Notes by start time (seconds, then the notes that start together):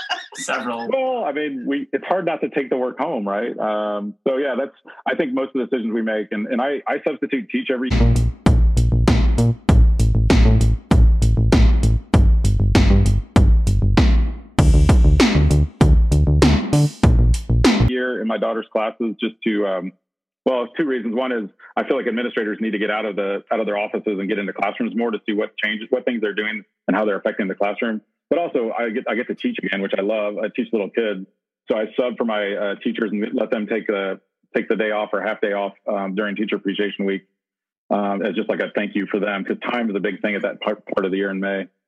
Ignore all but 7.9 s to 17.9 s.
8.00 A#2
8.16 A#1, closed hi-hat
8.46 A#1, kick, closed hi-hat
8.77 A#1, closed hi-hat
8.92 A#1
9.08 A#1, kick, snare, closed hi-hat
9.38 A#2, closed hi-hat
9.69 A1, kick, closed hi-hat
10.00 A1, closed hi-hat
10.15 A1
10.30 A1, kick, snare, closed hi-hat
10.45 A2
10.61 A1, closed hi-hat
10.91 A1, kick, closed hi-hat
11.22 A1, closed hi-hat
11.37 A1
11.52 A1, kick, snare, closed hi-hat
11.83 A1, closed hi-hat
12.14 G1, kick, closed hi-hat
12.44 G1, closed hi-hat
12.60 G1
12.75 G1, kick, snare, closed hi-hat
12.90 G2
13.06 G1, closed hi-hat
13.36 G1, kick, closed hi-hat
13.67 G1, closed hi-hat
13.82 G1
13.97 kick, snare
14.59 D2, kick, closed hi-hat, crash
14.74 D2
14.89 kick, closed hi-hat
15.05 D2
15.20 snare, closed hi-hat
15.35 D2
15.51 D2, closed hi-hat
15.81 D2, kick, closed hi-hat
16.12 D2, closed hi-hat
16.27 D2
16.42 D2, snare, closed hi-hat
16.73 D3, open hi-hat
17.03 A#1, kick, closed hi-hat
17.19 A#1
17.34 closed hi-hat
17.50 A#1
17.64 snare, closed hi-hat
17.80 A#1